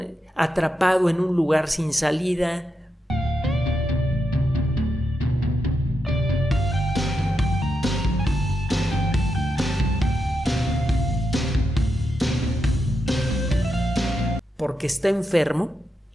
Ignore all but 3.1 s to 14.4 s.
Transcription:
Already playing: fingered electric bass D1, overdriven electric guitar D2 A2, electric slide guitar F5
3.23 fingered electric bass D1
3.44 fingered electric bass D1, overdriven electric guitar D2 B2, electric slide guitar D5
3.66 fingered electric bass D1, overdriven electric guitar D2 B2
3.89 fingered electric bass D1, overdriven electric guitar D2 C3
4.11 fingered electric bass A1
4.33 fingered electric bass D1, overdriven electric guitar D2 C3
4.54 fingered electric bass D1, overdriven electric guitar D2 C3
4.76 fingered electric bass D1, overdriven electric guitar D2 A2
4.98 fingered electric bass D1
5.20 fingered electric bass D1, overdriven electric guitar D2 B2
5.42 fingered electric bass D1, overdriven electric guitar D2 B2
5.63 fingered electric bass D1, overdriven electric guitar D2 C3
5.86 fingered electric bass A1
6.07 fingered electric bass D1, overdriven electric guitar D2 C3, electric slide guitar D5
6.29 fingered electric bass F#1, overdriven electric guitar D2 C3
6.51 fingered electric bass G1, overdriven electric guitar G2 D3, electric slide guitar F5, kick, open hi-hat
6.74 fingered electric bass G1, electric slide guitar G5
6.95 fingered electric bass G1, overdriven electric guitar G2 E3, snare, open hi-hat
7.17 fingered electric bass G1, overdriven electric guitar G2 E3
7.39 fingered electric bass G1, overdriven electric guitar G2 F3, electric slide guitar G5, kick, open hi-hat
7.62 fingered electric bass D2, electric slide guitar A#5
7.83 fingered electric bass G1, overdriven electric guitar G2 F3, snare, open hi-hat
8.05 fingered electric bass G1, overdriven electric guitar G2 F3, kick
8.19 electric slide guitar G#5
8.27 fingered electric bass G1, overdriven electric guitar G2 D3, electric slide guitar A5, kick, open hi-hat
8.49 fingered electric bass G1
8.69 fingered electric bass G1, overdriven electric guitar G2 E3, electric slide guitar A5, snare, open hi-hat
8.91 fingered electric bass G1, overdriven electric guitar G2 E3, electric slide guitar G5
9.14 fingered electric bass G1, overdriven electric guitar G2 F3, electric slide guitar A5, kick, open hi-hat
9.35 fingered electric bass D2, electric slide guitar G5
9.58 fingered electric bass G1, overdriven electric guitar G2 F3, electric slide guitar A5, snare, open hi-hat
9.80 fingered electric bass C2, overdriven electric guitar G2 F3, kick
10.02 fingered electric bass D1, overdriven electric guitar D2 A2, electric slide guitar G5, kick, open hi-hat
10.23 fingered electric bass D1
10.45 fingered electric bass D1, overdriven electric guitar D2 B2, electric slide guitar F5, snare, open hi-hat
10.67 fingered electric bass D1, overdriven electric guitar D2 B2
10.89 fingered electric bass D1, overdriven electric guitar D2 C3, kick, open hi-hat
11.10 fingered electric bass A1
11.32 fingered electric bass D1, overdriven electric guitar D2 C3, snare, open hi-hat
11.55 fingered electric bass D1, overdriven electric guitar D2 C3, kick
11.76 fingered electric bass D1, overdriven electric guitar D2 A2, kick, open hi-hat
11.99 fingered electric bass D1
12.20 fingered electric bass D1, overdriven electric guitar D2 B2, snare, open hi-hat
12.43 fingered electric bass D1, overdriven electric guitar D2 B2
12.64 fingered electric bass D1, overdriven electric guitar D2 C3, kick, open hi-hat
12.86 fingered electric bass A1
13.07 fingered electric bass D1, overdriven electric guitar D2 C3, electric slide guitar C5, snare, open hi-hat
13.30 fingered electric bass C2, overdriven electric guitar D2 C3
13.51 fingered electric bass A#1, overdriven electric guitar A#2 F3, electric slide guitar D5, kick, open hi-hat
13.65 electric slide guitar E5
13.73 fingered electric bass A#1, electric slide guitar F5
13.95 fingered electric bass A#1, overdriven electric guitar A#2 G3, snare, open hi-hat
14.17 fingered electric bass A#1, overdriven electric guitar A#2 G3

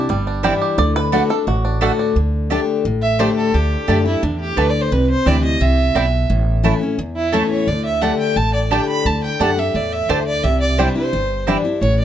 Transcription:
Already playing: five-string banjo D4 G4
0.09 upright bass G1, steel-string acoustic guitar G2, five-string banjo G3
0.27 five-string banjo D4
0.43 steel-string acoustic guitar E3 G3 D4 E4, five-string banjo G3, mandolin C4 E4 D5 G5
0.62 five-string banjo G4
0.78 upright bass D2, steel-string acoustic guitar D3, five-string banjo D5
0.96 five-string banjo B4
1.12 steel-string acoustic guitar D3 A3 D4 F#4, mandolin A3 F#4 D5 F#5, five-string banjo D4
1.29 steel-string acoustic guitar D4 F#4, five-string banjo A4
1.47 upright bass A1, steel-string acoustic guitar A2, five-string banjo F#4
1.65 five-string banjo D4
1.81 steel-string acoustic guitar D3 A3 D4 F#4, mandolin A3 F#4 D5 F#5, five-string banjo A4
1.99 five-string banjo D4
2.16 upright bass D2, steel-string acoustic guitar D3
2.50 steel-string acoustic guitar D3 A3 D4 G4, mandolin A3 G4 D5 A5
2.85 upright bass A1, steel-string acoustic guitar A2
3.02 fiddle E5
3.19 steel-string acoustic guitar D3 A3 D4 G4, mandolin A3 G4 D5 A5, fiddle C5
3.37 fiddle A4
3.54 upright bass D2, fiddle G4
3.88 upright bass F#2, steel-string acoustic guitar D3 A3 D4 G4, mandolin A3 G4 D5 A5
4.05 steel-string acoustic guitar D4 G4, fiddle E4
4.23 upright bass E2, steel-string acoustic guitar A2, fiddle D4
4.40 fiddle G4
4.57 upright bass D2, steel-string acoustic guitar D3, mandolin A3 G4 D5 A5, fiddle B4
4.69 fiddle D5
4.81 fiddle C5
4.92 upright bass C2, steel-string acoustic guitar C3, fiddle B4
5.10 fiddle C5
5.26 upright bass D2, steel-string acoustic guitar E3 G3 D4 E4, mandolin C4 E4 D5 G5, fiddle D5
5.43 steel-string acoustic guitar D4 E4, fiddle D#5
5.60 upright bass C2, steel-string acoustic guitar C3, fiddle E5
5.95 upright bass B1, steel-string acoustic guitar B2, mandolin C4 E4 D5 G5
6.30 upright bass A1, steel-string acoustic guitar A2
6.63 steel-string acoustic guitar E3 A3 C#4 E4, mandolin A3 E4 C#5 A5
6.81 steel-string acoustic guitar C#4 E4
6.98 upright bass E2, steel-string acoustic guitar E2
7.16 fiddle E4
7.32 steel-string acoustic guitar E3 A3 C#4 E4, mandolin A3 E4 C#5 A5, fiddle A4
7.51 fiddle C#5
7.67 upright bass D2, steel-string acoustic guitar D3, fiddle D5
7.85 fiddle E5
8.01 steel-string acoustic guitar D3 A3 D4 G4, mandolin A3 G4 D5 A5, fiddle F#5
8.19 fiddle G5
8.36 upright bass A1, steel-string acoustic guitar A2, fiddle A5
8.54 fiddle D5
8.71 steel-string acoustic guitar D3 A3 D4 G4, mandolin A3 G4 D5 A5, fiddle G5
8.88 fiddle B5
9.05 upright bass D2, steel-string acoustic guitar D3, fiddle A5
9.24 fiddle G5
9.40 upright bass F#2, steel-string acoustic guitar D3 A3 D4 G4, mandolin A3 G4 D5 A5, fiddle F#5
9.57 steel-string acoustic guitar D4 G4, fiddle E5
9.74 upright bass E2, steel-string acoustic guitar A2, fiddle D5
9.93 fiddle E5
10.09 upright bass D2, steel-string acoustic guitar D3, mandolin A3 G4 D5 A5, fiddle C5
10.27 fiddle D5
10.43 upright bass C2, steel-string acoustic guitar C3, fiddle E5
10.61 fiddle D5
10.78 steel-string acoustic guitar E3 G3 D4 E4, mandolin C4 E4 D5 G5, fiddle C5
10.95 steel-string acoustic guitar D4 E4, fiddle C5
11.13 upright bass G1, steel-string acoustic guitar G2
11.47 steel-string acoustic guitar E3 G3 D4 E4, mandolin C4 E4 D5 G5
11.65 steel-string acoustic guitar D4 E4
11.81 upright bass A1, steel-string acoustic guitar A2, fiddle C#5
12.00 fiddle D5

